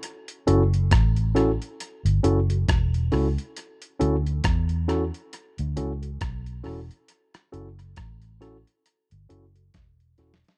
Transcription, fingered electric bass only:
X:1
M:4/4
L:1/16
Q:"Swing 16ths" 1/4=68
K:F#phr
V:1 name="Fingered electric bass" clef=bass
z2 F,,,2 A,,,3 z2 G,,, F,,,2 E,,,2 C,, z | z2 D,,2 E,,3 z2 D,, C,,2 B,,,2 E,,, z | z2 F,,,2 A,,,3 z2 G,,, F,,,2 E,,,2 E,,, z |]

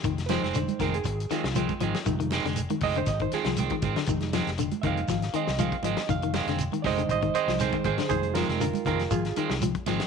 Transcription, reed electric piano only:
X:1
M:4/4
L:1/16
Q:"Swing 16ths" 1/4=119
K:Fdor
V:1 name="Reed electric piano"
z2 [=Bc]4 _B A3 F6- | F2 z4 e c e c [FA]6- | [FA]2 z4 [=ef]4 _e2 f2 e2 | f4 z2 [cde]2 [ce]2 [ce]2 [Ac]2 [Ac]2 |
[Ac]2 [FB]2 [FB]2 [FB]2 [FA]4 z4 |]
V:2 name="Reed electric piano" clef=bass
z2 [G,A,E]6 z8 | [G,A,E]2 z12 z2 | [G,A,E]2 z4 [G,A,E]2 z8 | z6 [G,A,E]6 [G,A,E]2 z2 |
[G,A,E]6 z4 [G,A,E]2 z4 |]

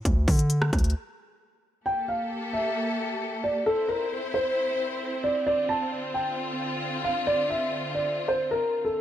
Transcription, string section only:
X:1
M:4/4
L:1/8
Q:1/4=133
K:Dm
V:1 name="String section"
z8 | [B,GA]8 | [CEc]8 | [D,F]8- |
[D,F]8 |]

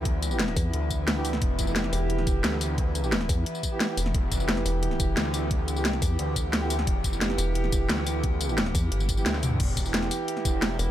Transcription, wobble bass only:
X:1
M:4/4
L:1/8
Q:1/4=176
K:Ephr
V:1 name="Wobble bass" clef=bass
z3 E,, z4 | z3 E,,,2 E,,, z2 | z3 E,, z3 E,,, | z3 E,,,2 E,,, z2 |
z3 E,, z4 | z3 E,,,2 E,,, z2 | z3 E,, G,,,2 z2 | z6 z E,,, |]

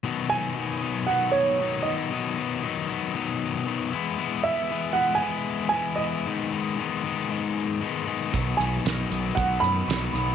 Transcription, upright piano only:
X:1
M:4/4
L:1/8
Q:1/4=116
K:B
V:1 name="Upright piano"
z g3 f c2 d- | d4- d z3 | z e2 f g2 g d- | d z6 z |
z g3 f b3 |]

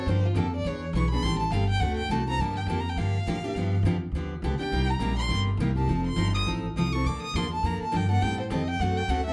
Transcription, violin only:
X:1
M:4/4
L:1/8
Q:"Swing" 1/4=206
K:Gm
V:1 name="Violin"
c F A d ^c2 ^c' =b | c' a f g ^f g a b | a g (3a b g f4- | f2 z4 z g- |
g b2 c' z3 a- | a c'2 e' z2 e' ^c' | d' e' c' a b a g ^f | g c e g ^f g f =e |]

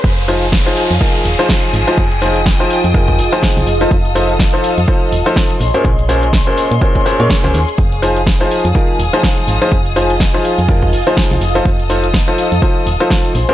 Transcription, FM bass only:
X:1
M:4/4
L:1/16
Q:"Swing 16ths" 1/4=124
K:Fm
V:1 name="FM bass" clef=bass
F,,,4- F,,, z2 F,, z2 E,,, z3 A,,, z | F,,,4- F,,, z2 F,,3 F,,, z2 C,, F,,,2 | F,,,4- F,,, z2 F,, z2 E,,, z3 B,,, z | B,,,4- B,,, z2 B,, z3 B,, z D,, E,, z |
F,,,4- F,,, z2 F,, z2 E,,, z3 A,,, z | F,,,4- F,,, z2 F,,3 F,,, z2 C,, F,,,2 | F,,,4- F,,, z2 F,, z2 E,,, z3 B,,, z |]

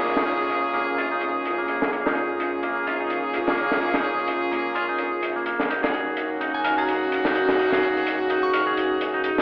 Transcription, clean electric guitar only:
X:1
M:4/4
L:1/16
Q:"Swing 16ths" 1/4=127
K:Bbm
V:1 name="Clean electric guitar"
B, E4 z B,2 F E4 B, B,2 | B, E4 z B,2 F E4 B, B,2 | B, E4 z B,2 F E4 B, B,2 | E A4 z E2 B A4 E E2 |
E A4 z E2 B A4 E E2 |]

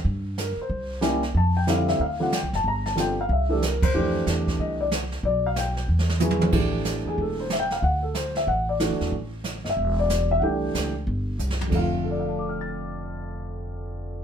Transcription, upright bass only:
X:1
M:4/4
L:1/8
Q:"Swing" 1/4=185
K:F
V:1 name="Upright bass" clef=bass
G,,3 z C,,4 | F,,4 D,,2- (3D,, C,, _G,,, | G,,,4 C,,3 E,, | F,,2 E,,2 C,,4 |
=B,,,4 E,,4 | A,,,3 E,, E,,,4 | D,,4 A,,,2- (3A,,, D,, E,, | A,,,3 G,,, E,,,4 |
C,,2 _D,,2 G,,,2 C,,2 | F,,,8- | F,,,8 |]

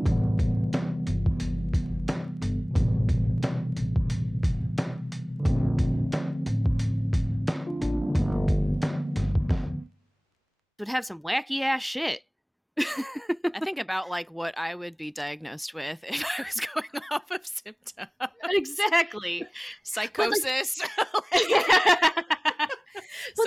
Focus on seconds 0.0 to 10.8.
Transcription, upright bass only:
X:1
M:4/4
L:1/16
Q:"Swing 16ths" 1/4=89
K:Am
V:1 name="Upright bass" clef=bass
A,,,4 z2 G,,,6 z2 G,,, z | A,,,4 z2 A,,,6 z4 | _B,,,4 z2 A,,,6 z2 A,,, z | G,,,4 z2 G,,,2 z8 |]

